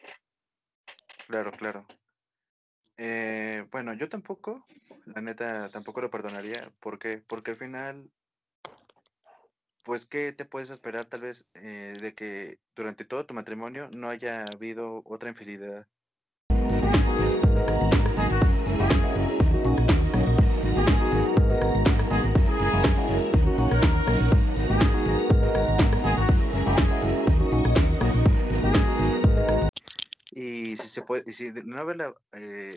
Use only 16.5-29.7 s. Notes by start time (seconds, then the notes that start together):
Already playing: F#3 G#3 B3 D#4 F#4 A#4 A#5
16.58 closed hi-hat
16.69 G#1 F#3 B3 D#4 A#4, open hi-hat
16.82 G#1 G#3 A#3 B3 D#4 F#4 G#4 A#4, closed hi-hat
16.94 G#2 F#3 B3 D#4 A#4, kick, snare, closed hi-hat
17.07 G#3 B3 D#4 F#4 A#4, closed hi-hat
17.18 G#1 F#3 B3 D#4 A#4, open hi-hat
17.32 closed hi-hat
17.43 G#2 G#3 A#3 B3 D#4 A#4, kick, closed hi-hat
17.56 G#3 B3 D#4 F#4 A#4, closed hi-hat
17.68 G#1, cross-stick, open hi-hat
17.81 G#1, closed hi-hat
17.92 G#2 F#3 B3 D#4 A#4, kick, snare, closed hi-hat
18.05 B3 D#4 A#4, cross-stick, closed hi-hat
18.16 G#1 F#3 G#3 A#3 B3 D#4 G#4 A#4, open hi-hat
18.29 G#1 B3 D#4 F#4 A#4, closed hi-hat
18.41 F#2 G#3 C#4 E4 G#4 A#4 E5, kick, closed hi-hat
18.55 closed hi-hat
18.66 F#1 G#3 C#4 E4 A#4, open hi-hat
18.79 F#1 G#3 A#3 C#4 E4 F#4 G#4 A#4, closed hi-hat
18.90 F#2 G#3 C#4 E4 A#4, kick, snare, closed hi-hat
19.04 G#3 A#3 C#4 E4 F#4, closed hi-hat
19.15 F#1 G#3 C#4 E4 A#4, open hi-hat
19.28 C#4 E4 A#4, closed hi-hat
19.40 D#2 F#3 C#4 D#4 F#4 A#4 D#5 C#6, kick, closed hi-hat
19.52 F#3 A#3 C#4 D#4 F#4 A#4, muted fingered electric bass stroke, closed hi-hat
19.64 A#1 F#3 A#3 C#4 D#4 F#4, open hi-hat
19.78 A#1, cross-stick, closed hi-hat
19.89 D#2 F#3 C#4 D#4 A#4, kick, snare, closed hi-hat
20.02 C#4 D#4 A#4, closed hi-hat
20.13 A#1 F#3 A#3 C#4 D#4 F#4 A#4, cross-stick, open hi-hat
20.26 A#1 C#4 D#4 A#4, closed hi-hat
20.38 G#2 F#3 B3 D#4 A#4 A#5, kick, closed hi-hat
20.51 closed hi-hat
20.62 G#1 F#3 B3 D#4 A#4, open hi-hat
20.75 G#1 G#3 A#3 B3 D#4 F#4 G#4 A#4, closed hi-hat
20.87 G#2 F#3 B3 D#4 A#4, kick, snare, closed hi-hat
21.01 G#3 B3 D#4 F#4 A#4, closed hi-hat
21.11 G#1 F#3 B3 D#4 A#4, open hi-hat
21.26 closed hi-hat
21.37 G#2 G#3 A#3 B3 D#4 A#4, kick, closed hi-hat
21.49 G#3 B3 D#4 F#4 A#4, closed hi-hat
21.61 G#1, cross-stick, open hi-hat
21.75 G#1, closed hi-hat
21.85 G#2 F#3 B3 D#4 A#4, kick, snare, closed hi-hat
21.99 cross-stick, closed hi-hat
22.10 G#1 F#3 G#3 A#3 B3 D#4 G#4 A#4, open hi-hat
22.23 G#1 B3 D#4 A#4, closed hi-hat
22.34 F#2 G#3 C#4 E4 A#4 G#5, kick, closed hi-hat
22.48 G#4, closed hi-hat
22.59 F#1 G#3 C#4 E4 A#4, open hi-hat
22.73 F#1 G#3 A#3 C#4 E4 F#4, closed hi-hat
22.84 F#2 G#3 C#4 E4 A#4, kick, snare, closed hi-hat
22.97 G#3 A#3 C#4 E4 F#4, closed hi-hat
23.08 F#1 G#3 C#4 E4 A#4, open hi-hat
23.22 closed hi-hat
23.33 D#2 F#3 C#4 D#4 A#4 C#5 F#5, kick, closed hi-hat
23.46 F#3 A#3 C#4 D#4 F#4 A#4, muted fingered electric bass stroke, closed hi-hat
23.58 A#1 F#3 A#3 C#4 D#4 F#4, open hi-hat
23.71 A#1 A#4, cross-stick, closed hi-hat
23.82 F#3 C#4 D#4 A#4, kick, snare, closed hi-hat
23.95 C#4 D#4 A#4, closed hi-hat
24.07 A#1 F#3 A#3 C#4 D#4 F#4 A#4, cross-stick, open hi-hat
24.20 A#1 C#4 D#4 A#4, closed hi-hat
24.31 G#2 F#3 B3 D#4 F#4 A#4 A#5, kick, closed hi-hat
24.45 closed hi-hat
24.56 G#1 F#3 B3 D#4 A#4, open hi-hat
24.69 G#1 G#3 A#3 B3 D#4 F#4 G#4 A#4, closed hi-hat
24.80 G#2 F#3 B3 D#4 A#4, kick, snare, closed hi-hat
24.94 G#3 B3 D#4 F#4 A#4, closed hi-hat
25.05 G#1 F#3 B3 D#4 A#4, open hi-hat
25.18 B3 D#4 A#4, closed hi-hat
25.30 G#2 G#3 A#3 B3 D#4 A#4, kick, closed hi-hat
25.42 G#3 B3 D#4 F#4 A#4, closed hi-hat
25.55 G#1, cross-stick, open hi-hat
25.68 G#1, closed hi-hat
25.79 G#2 F#3 B3 D#4 A#4, kick, snare, closed hi-hat
25.93 cross-stick, closed hi-hat
26.03 G#1 F#3 G#3 A#3 B3 D#4 G#4 A#4, open hi-hat
26.16 G#1 B3 D#4 F#4 A#4, closed hi-hat
26.28 F#2 G#3 C#4 E4 G#4 A#4 E5, kick, closed hi-hat
26.42 closed hi-hat
26.52 F#1 G#3 C#4 E4 A#4, open hi-hat
26.65 F#1 G#3 A#3 C#4 E4 F#4 G#4 A#4, closed hi-hat
26.77 F#2 G#3 C#4 E4 A#4, kick, snare, closed hi-hat
26.91 G#3 A#3 C#4 E4 F#4, closed hi-hat
27.02 F#1 G#3 C#4 E4 A#4, open hi-hat
27.16 closed hi-hat
27.27 D#2 F#3 C#4 D#4 F#4 A#4 D#5 C#6, kick, closed hi-hat
27.40 F#3 A#3 C#4 D#4 F#4 A#4, muted fingered electric bass stroke, closed hi-hat
27.51 A#1 F#3 A#3 C#4 D#4 F#4, open hi-hat
27.65 A#1, cross-stick, closed hi-hat
27.76 D#2 F#3 C#4 D#4 A#4, kick, snare, closed hi-hat
27.89 C#4 D#4 A#4, closed hi-hat
28.00 A#1 F#3 A#3 C#4 D#4 F#4 A#4, cross-stick, open hi-hat
28.13 A#1 C#4 D#4 A#4, closed hi-hat
28.25 G#2 F#3 B3 D#4 F#4 A#4 A#5, kick, closed hi-hat
28.39 closed hi-hat
28.49 G#1 F#3 B3 D#4 A#4, open hi-hat
28.62 G#1 G#3 A#3 B3 D#4 F#4 G#4 A#4, closed hi-hat
28.74 G#2 F#3 B3 D#4 A#4, kick, snare, closed hi-hat
28.87 G#3 B3 D#4 F#4 A#4, closed hi-hat
28.98 G#1 F#3 B3 D#4 A#4, open hi-hat
29.13 closed hi-hat
29.23 G#2 G#3 A#3 B3 D#4 A#4, kick, closed hi-hat
29.36 G#3 B3 D#4 F#4 A#4, closed hi-hat
29.48 G#1, cross-stick, open hi-hat
29.62 G#1, closed hi-hat